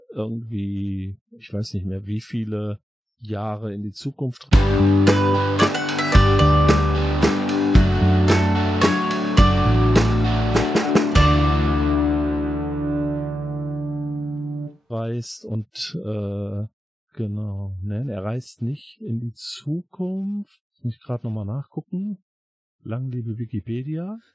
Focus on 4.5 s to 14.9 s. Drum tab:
CC |------------------|------------------|------------------|------------------|
RD |x-----x-----x--x--|x-----x-----x--x--|x-----x-----x--x--|x-----x-----------|
SD |------o-----o-----|------o-----o-----|------o-----o-----|------o-----o-o-o-|
BD |o-----------------|o-----------------|o-----------------|o-----------------|

CC |x-----------------|------------------|
RD |------------------|------------------|
SD |------------------|------------------|
BD |o-----------------|------------------|